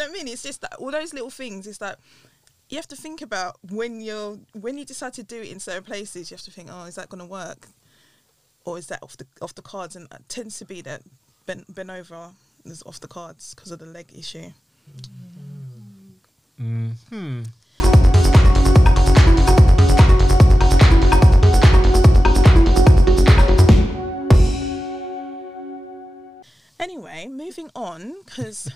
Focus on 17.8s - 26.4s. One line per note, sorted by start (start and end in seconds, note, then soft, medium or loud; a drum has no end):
17.80 17.89 F#1 medium
17.80 23.68 C#4 medium
17.80 23.69 F#4 medium
17.80 17.87 F#4 medium
17.80 23.69 F#5 medium
17.80 closed hi-hat soft
17.80 shaker medium
17.93 17.97 F#4 medium
17.93 kick loud
17.93 closed hi-hat medium
17.93 shaker medium
18.04 18.10 F#1 medium
18.04 closed hi-hat soft
18.04 shaker soft
18.14 18.20 F#2 loud
18.14 18.20 G#4 medium
18.14 open hi-hat loud
18.24 18.31 F#1 medium
18.24 closed hi-hat soft
18.24 shaker medium
18.35 18.38 F#4 medium
18.35 kick loud
18.35 clap loud
18.35 closed hi-hat medium
18.35 high woodblock soft
18.35 shaker medium
18.45 18.51 F#1 medium
18.45 18.51 F#4 loud
18.45 closed hi-hat soft
18.45 shaker soft
18.55 18.61 F#1 loud
18.55 open hi-hat medium
18.65 18.72 F#1 medium
18.65 18.71 F#4 medium
18.65 closed hi-hat soft
18.65 shaker medium
18.75 18.79 F#4 medium
18.75 kick loud
18.75 closed hi-hat medium
18.75 shaker medium
18.86 18.92 F#1 medium
18.86 closed hi-hat soft
18.86 high woodblock medium
18.86 shaker soft
18.96 19.02 F#1 loud
18.96 19.02 F#4 medium
18.96 open hi-hat loud
19.06 19.13 F#1 medium
19.06 closed hi-hat soft
19.06 shaker medium
19.17 19.20 F#4 medium
19.17 kick loud
19.17 clap loud
19.17 closed hi-hat medium
19.17 shaker medium
19.27 19.33 F#1 medium
19.27 19.36 E4 loud
19.27 closed hi-hat soft
19.27 shaker soft
19.37 19.44 F#1 loud
19.37 open hi-hat medium
19.47 19.54 F#1 loud
19.47 19.51 F#4 medium
19.47 closed hi-hat soft
19.47 high woodblock soft
19.47 shaker medium
19.58 19.61 F#4 medium
19.58 kick loud
19.58 closed hi-hat medium
19.58 shaker medium
19.68 19.74 F#1 medium
19.68 closed hi-hat soft
19.68 shaker soft
19.78 19.85 F#2 loud
19.78 19.84 G#4 medium
19.78 open hi-hat loud
19.89 19.95 F#1 medium
19.89 closed hi-hat soft
19.89 shaker medium
19.98 20.03 F#4 medium
19.98 kick loud
19.98 clap loud
19.98 closed hi-hat medium
19.98 high woodblock medium
19.98 shaker medium
20.09 20.15 F#1 medium
20.09 20.15 F#4 loud
20.09 closed hi-hat soft
20.09 shaker soft
20.19 20.26 F#1 loud
20.19 open hi-hat medium
20.29 20.36 F#1 medium
20.29 20.36 F#4 medium
20.29 shaker medium
20.40 20.44 F#4 medium
20.40 kick loud
20.40 closed hi-hat medium
20.40 shaker medium
20.50 20.57 F#1 medium
20.50 closed hi-hat soft
20.50 shaker soft
20.61 20.67 F#1 loud
20.61 20.67 F#4 medium
20.61 open hi-hat loud
20.61 high woodblock soft
20.71 20.77 F#1 medium
20.71 closed hi-hat soft
20.71 shaker medium
20.81 20.85 F#4 medium
20.81 kick loud
20.81 clap loud
20.81 closed hi-hat medium
20.81 shaker medium
20.91 20.98 F#1 medium
20.91 21.00 E4 loud
20.91 closed hi-hat soft
20.91 shaker soft
21.02 21.08 F#1 loud
21.02 open hi-hat medium
21.12 21.18 F#1 medium
21.12 21.16 F#4 medium
21.12 closed hi-hat soft
21.12 high woodblock medium
21.12 shaker medium
21.22 21.26 F#4 medium
21.22 kick loud
21.22 closed hi-hat medium
21.22 shaker medium
21.32 21.39 F#1 medium
21.32 closed hi-hat soft
21.32 shaker soft
21.43 21.49 F#2 loud
21.43 21.49 G#4 medium
21.43 open hi-hat loud
21.53 21.59 F#1 medium
21.53 shaker medium
21.63 21.67 F#4 medium
21.63 kick loud
21.63 clap loud
21.63 closed hi-hat medium
21.63 shaker medium
21.73 21.80 F#1 medium
21.73 21.80 F#4 loud
21.73 closed hi-hat soft
21.73 high woodblock soft
21.73 shaker soft
21.84 21.90 F#1 loud
21.84 open hi-hat medium
21.94 22.00 F#1 medium
21.94 22.00 F#4 medium
21.94 closed hi-hat soft
21.94 shaker medium
22.04 22.08 F#4 medium
22.04 kick loud
22.04 closed hi-hat medium
22.04 shaker medium
22.15 22.21 F#1 medium
22.15 closed hi-hat soft
22.15 shaker soft
22.25 22.31 F#1 loud
22.25 22.31 F#4 medium
22.25 open hi-hat loud
22.25 high woodblock medium
22.35 22.42 F#1 medium
22.35 closed hi-hat soft
22.35 shaker medium
22.45 22.49 F#4 medium
22.45 kick loud
22.45 clap loud
22.45 closed hi-hat medium
22.45 shaker medium
22.56 22.62 F#1 medium
22.56 22.65 E4 loud
22.56 closed hi-hat soft
22.56 shaker soft
22.66 22.72 F#1 loud
22.66 open hi-hat medium
22.76 22.83 F#1 medium
22.76 22.80 F#4 medium
22.76 closed hi-hat soft
22.76 shaker medium
22.87 22.90 F#4 medium
22.87 kick loud
22.87 closed hi-hat medium
22.87 high woodblock soft
22.87 shaker medium
22.97 23.03 F#1 medium
22.97 closed hi-hat soft
22.97 shaker soft
23.07 23.13 F#1 loud
23.07 23.16 F#4 loud
23.07 open hi-hat loud
23.17 23.24 F#1 medium
23.17 closed hi-hat soft
23.17 shaker medium
23.28 23.31 G#4 loud
23.28 kick loud
23.28 clap loud
23.28 closed hi-hat medium
23.28 shaker medium
23.38 23.44 F#1 medium
23.38 23.47 C#5 medium
23.38 clap soft
23.38 closed hi-hat soft
23.38 high woodblock medium
23.38 shaker soft
23.48 23.55 F#1 loud
23.48 23.52 F#4 medium
23.48 open hi-hat medium
23.59 23.65 F#2 medium
23.59 23.68 E4 medium
23.59 closed hi-hat soft
23.59 shaker medium
23.69 23.80 F#1 loud
23.69 25.29 C#4 medium
23.69 23.80 F#4 loud
23.69 kick loud
23.69 snare medium
23.75 25.29 F#4 medium
23.81 25.29 F#5 medium
24.30 24.50 F#1 loud
24.30 24.50 F#4 medium
24.30 kick loud
24.30 crash medium